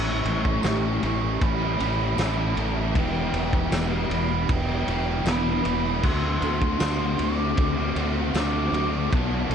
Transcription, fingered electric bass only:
0.00 0.22 A1 loud
0.25 0.60 A1 medium
0.64 0.99 A1 medium
1.03 1.38 A1 loud
1.41 1.76 A1 medium
1.80 2.15 A1 medium
2.18 2.53 A1 medium
2.56 2.95 A1 medium
2.95 3.30 E1 loud
3.33 3.69 E1 medium
3.71 4.07 E1 medium
4.09 4.45 E1 loud
4.50 4.85 E1 medium
4.87 5.23 E1 medium
5.25 5.61 E1 medium
5.65 6.00 E1 medium
6.04 6.39 D2 loud
6.42 6.77 D2 loud
6.81 7.16 D2 medium
7.19 7.54 D2 medium
7.58 7.93 D2 medium
7.96 8.31 D2 medium
8.34 8.69 D2 medium
8.72 9.07 D2 medium
9.13 9.47 B1 loud
9.50 9.54 B1 medium

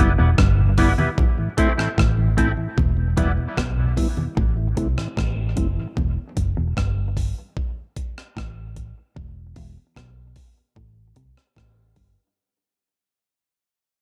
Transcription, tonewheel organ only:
0.19 0.29 E2 medium
0.19 0.29 B2 medium
0.58 0.69 E2 medium
0.58 0.69 B2 medium
0.78 0.89 G3 medium
0.78 0.89 B3 medium
0.78 0.89 E4 medium
0.98 1.09 E2 medium
0.98 1.09 B2 medium
1.38 1.49 A2 medium
1.38 1.49 E3 medium
1.58 1.69 A3 medium
1.58 1.69 C4 medium
1.58 1.69 E4 medium
1.78 1.89 A2 medium
1.78 1.89 E3 medium
2.18 2.28 A2 medium
2.18 2.28 E3 medium
2.37 2.48 A3 medium
2.37 2.48 C4 medium
2.37 2.49 E4 medium
2.57 2.68 A2 medium
2.57 2.68 E3 medium
2.97 3.08 E2 medium
2.97 3.08 B2 medium
3.17 3.28 G3 medium
3.17 3.28 B3 medium
3.17 3.28 E4 medium
3.37 3.48 E2 medium
3.37 3.48 B2 medium
3.77 3.88 E2 medium
3.77 3.88 B2 medium
3.96 4.08 G3 medium
3.96 4.08 B3 medium
3.96 4.08 E4 medium
4.17 4.28 E2 medium
4.17 4.28 B2 medium
4.57 4.68 A2 medium
4.57 4.68 E3 medium
4.77 4.88 A3 medium
4.77 4.88 C4 medium
4.77 4.88 E4 medium
4.98 5.08 A2 medium
4.98 5.08 E3 medium
5.37 5.48 A2 medium
5.37 5.48 E3 medium
5.56 5.67 A3 medium
5.56 5.67 C4 medium
5.56 5.68 E4 medium
5.76 5.88 A2 medium
5.76 5.87 E3 medium

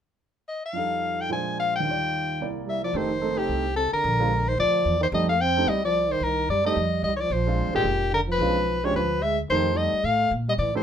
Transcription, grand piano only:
0.73 1.29 F2 soft
0.73 1.29 F3 soft
0.73 1.30 G3 soft
0.73 1.30 D#4 soft
0.78 1.31 A4 soft
1.29 1.84 A#2 soft
1.29 1.85 F3 soft
1.29 1.85 G#3 soft
1.29 1.85 D4 soft
1.29 1.85 C5 medium
1.80 2.37 D#2 soft
1.80 2.38 D#3 soft
1.85 2.40 G3 soft
1.85 2.41 F4 soft
1.91 2.41 D5 medium
2.40 2.95 C2 soft
2.40 2.95 C3 soft
2.40 2.95 A#3 soft
2.40 2.95 E4 soft
2.40 2.95 D5 medium
2.95 3.09 A3 medium
2.95 3.09 C4 medium
2.95 3.09 D#4 medium
2.95 3.09 G4 medium
3.21 3.62 A3 medium
3.21 3.62 C4 medium
3.21 3.62 D#4 medium
3.21 3.62 A4 medium
4.20 4.30 G#3 medium
4.20 4.30 C4 medium
4.20 4.30 D4 medium
4.20 4.30 F4 medium
5.13 5.27 A3 medium
5.13 5.27 C4 soft
5.13 5.28 D#4 soft
5.13 5.28 G4 medium
5.57 5.66 A3 medium
5.57 5.67 C4 medium
5.57 5.67 D#4 medium
5.57 5.67 G4 medium
6.65 6.75 A3 medium
6.65 6.75 C4 medium
6.65 6.75 D#4 medium
6.65 6.76 G4 medium
7.47 7.73 G#3 medium
7.47 7.73 C4 medium
7.47 7.73 D4 medium
7.47 7.73 F4 medium
7.74 7.84 G#3 medium
7.74 7.84 C4 medium
7.74 7.84 D4 medium
7.74 7.84 G#4 medium
8.41 8.55 G#3 medium
8.41 8.55 C#4 medium
8.41 8.55 D4 medium
8.41 8.55 F4 medium
8.84 8.93 G#3 medium
8.84 8.94 C#4 medium
8.84 8.94 D4 medium
8.84 8.94 G4 medium
9.51 9.90 A3 medium
9.51 9.90 C4 soft
9.51 9.90 D#4 soft
9.51 9.91 G4 medium
10.75 10.82 A3 medium
10.75 10.82 C4 medium
10.75 10.82 E4 medium
10.75 10.82 G4 medium

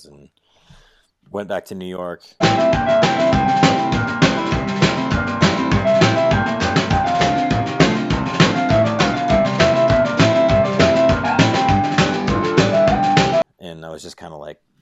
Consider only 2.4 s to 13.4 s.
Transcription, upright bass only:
2.42 2.57 A1 medium
2.73 2.87 G1 medium
3.02 3.16 F1 loud
3.18 muted upright bass stroke soft
3.33 3.47 E1 medium
3.62 3.76 G1 loud
3.92 4.07 A1 medium
4.23 4.37 B1 medium
4.37 muted upright bass stroke medium
4.52 4.66 C2 medium
4.68 muted upright bass stroke medium
4.82 4.96 D2 medium
4.97 muted upright bass stroke medium
5.12 5.25 E2 medium
5.26 muted upright bass stroke medium
5.40 5.55 F2 loud
5.71 5.86 G2 medium
6.01 6.16 A2 medium
6.31 6.45 G2 medium
6.46 muted upright bass stroke medium
6.61 6.74 E2 medium
6.91 7.05 F2 medium
7.05 muted upright bass stroke medium
7.20 7.34 C2 medium
7.34 muted upright bass stroke medium
7.51 7.65 A1 medium
7.65 muted upright bass stroke medium
7.80 7.95 B1 medium
7.96 muted upright bass stroke medium
8.10 8.25 C2 loud
8.26 muted upright bass stroke medium
8.40 8.54 G1 loud
8.70 8.85 A1 medium
9.00 9.14 B1 loud
9.15 muted upright bass stroke medium
9.30 9.43 C2 medium
9.44 muted upright bass stroke medium
9.59 9.74 E2 loud
9.89 10.04 B2 medium
10.05 muted upright bass stroke medium
10.19 10.32 A2 loud
10.49 10.64 G2 medium
10.80 10.94 F2 loud
11.09 11.23 E2 medium
11.24 muted upright bass stroke medium
11.38 11.53 A2 loud
11.69 11.83 G2 medium
11.83 muted upright bass stroke medium
11.99 12.13 D2 loud
12.13 muted upright bass stroke medium
12.28 12.42 G1 medium
12.44 muted upright bass stroke medium
12.58 12.73 A1 loud
12.88 13.01 B1 medium
13.02 muted upright bass stroke medium
13.17 13.31 C2 medium
13.31 muted upright bass stroke medium

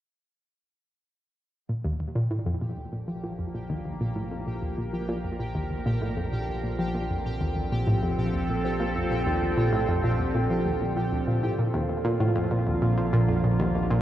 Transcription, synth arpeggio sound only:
1.69 1.73 A#2 medium
1.84 1.92 D#2 medium
2.00 2.04 D#2 medium
2.15 2.27 A#2 medium
2.30 2.42 A2 medium
2.46 2.54 F2 medium
2.61 2.69 A#2 medium
2.77 2.82 D#2 medium
2.92 3.00 A#2 medium
3.08 3.16 F3 medium
3.23 3.28 A#2 medium
3.39 3.47 F2 medium
3.54 3.59 A#2 medium
3.70 3.77 D#2 loud
3.85 3.90 D#2 medium
4.01 4.12 A#2 medium
4.16 4.28 A2 medium
4.31 4.39 F2 medium
4.47 4.55 A#2 medium
4.62 4.67 D#2 medium
4.78 4.86 A#2 medium
4.93 5.01 F3 medium
5.09 5.14 A#2 loud
5.24 5.32 F2 medium
5.40 5.44 A#2 medium
5.55 5.63 D#2 medium
5.71 5.75 D#2 medium
5.86 5.98 A#2 medium
6.02 6.13 A2 medium
6.17 6.25 F2 medium
6.33 6.40 A#2 medium
6.48 6.53 D#2 medium
6.63 6.71 A#2 medium
6.79 6.87 F3 medium
6.94 6.99 A#2 medium
7.10 7.18 F2 medium
7.25 7.30 A#2 medium
7.41 7.49 D#2 medium
7.56 7.61 D#2 medium
7.72 7.83 A#2 medium
7.87 7.99 A2 medium
8.03 8.11 F2 medium
8.18 8.26 A#2 medium
8.34 8.38 D#2 medium
8.49 8.57 A#2 medium
8.65 8.72 F3 medium
8.80 8.85 A#2 medium
8.96 9.03 F2 medium
9.11 9.16 A#2 medium
9.26 9.34 D#2 loud
9.42 9.47 D#2 medium
9.57 9.69 A#2 medium
9.73 9.85 A2 medium
9.88 9.96 F2 medium
10.04 10.12 A#2 medium
10.19 10.24 D#2 medium
10.35 10.43 A#2 medium
10.50 10.58 F3 medium
10.66 10.73 D#2 medium
10.81 10.93 A#2 medium
10.97 11.08 A#2 medium
11.12 11.20 D2 medium
11.27 11.39 A#2 medium
11.43 11.51 A2 medium
11.58 11.63 A#2 medium
11.74 11.82 D#2 loud
11.89 11.94 D#2 medium
12.05 12.16 A#2 loud
12.20 12.32 A2 medium
12.36 12.43 F2 medium
12.51 12.59 A#2 medium
12.67 12.71 D#2 medium
12.82 12.90 A#2 medium
12.97 13.05 F3 medium
13.13 13.18 A#2 loud
13.28 13.36 F2 medium
13.44 13.49 A#2 medium
13.59 13.67 D#2 loud
13.75 13.79 D#2 medium
13.90 14.01 A#2 medium

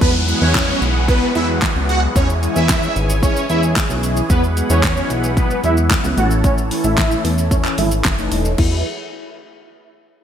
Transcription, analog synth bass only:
0.01 0.34 E2 loud
0.41 0.74 E2 loud
0.82 1.25 B1 medium
1.35 1.68 E2 medium
1.75 2.08 C#2 loud
2.16 2.48 E2 loud
2.56 2.88 E2 loud
2.96 3.39 G#1 medium
3.50 3.82 E2 medium
3.90 4.22 B1 loud
4.30 4.62 E2 loud
4.70 5.02 E2 loud
5.10 5.54 B1 medium
5.64 5.96 E2 medium
6.04 6.15 C#2 loud
6.17 6.71 A1 loud
6.84 7.17 A1 loud
7.25 7.68 E2 medium
7.78 8.02 G#1 medium
8.05 8.29 F#1 medium
8.32 8.56 E1 medium
8.58 8.83 E2 medium

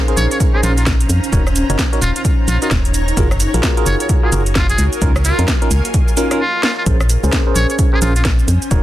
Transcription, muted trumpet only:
0.17 0.26 C#5 medium
0.31 0.37 C#5 medium
0.54 0.61 G#4 medium
0.63 0.72 F4 medium
0.77 0.83 F4 medium
2.02 2.11 F4 medium
2.16 2.22 F4 medium
2.48 2.57 F4 medium
2.62 2.68 F4 medium
3.86 3.95 C#5 medium
4.01 4.06 C#5 medium
4.24 4.31 G#4 medium
4.56 4.67 F4 medium
4.70 4.84 G#4 medium
5.25 5.42 F4 medium
6.40 6.62 F4 medium
6.63 6.72 F4 medium
6.77 6.83 F4 medium
7.56 7.65 C#5 medium
7.70 7.76 C#5 medium
7.93 8.00 G#4 medium
8.02 8.11 F4 medium
8.16 8.22 F4 medium

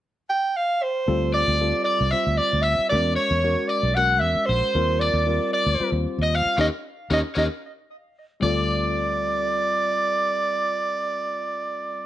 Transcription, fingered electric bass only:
1.08 1.44 D2 medium
1.48 1.72 D2 medium
2.01 2.12 C2 medium
2.14 muted fingered electric bass stroke soft
2.27 2.38 D2 medium
2.53 2.77 D2 medium
2.79 muted fingered electric bass stroke soft
2.92 3.16 E2 medium
3.31 3.55 E2 medium
3.83 4.23 B1 medium
4.23 4.35 E2 medium
4.36 muted fingered electric bass stroke soft
4.49 4.61 A#1 medium
4.75 5.11 D#2 medium
5.14 5.38 D#2 medium
5.66 5.79 D2 medium
5.80 muted fingered electric bass stroke soft
5.92 6.05 D#2 medium
6.19 6.43 D#2 medium
6.45 muted fingered electric bass stroke soft
6.58 6.68 D#2 medium
7.11 7.21 D#2 medium
7.37 7.47 D#2 medium
8.42 12.05 D2 medium

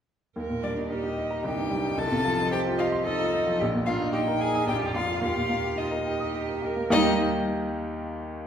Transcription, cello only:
0.36 0.87 A#4 medium
0.91 1.43 G4 medium
1.44 1.97 D#4 medium
1.98 2.53 F4 medium
2.52 3.07 G4 medium
3.05 3.59 A4 medium
3.60 3.68 G4 medium
3.87 4.16 D4 medium
4.15 4.68 D#4 medium
4.68 5.25 F4 medium
5.23 5.73 G4 medium
5.79 5.87 F4 medium
6.07 6.66 G4 medium
6.64 6.92 A#4 medium
6.92 7.23 G3 medium

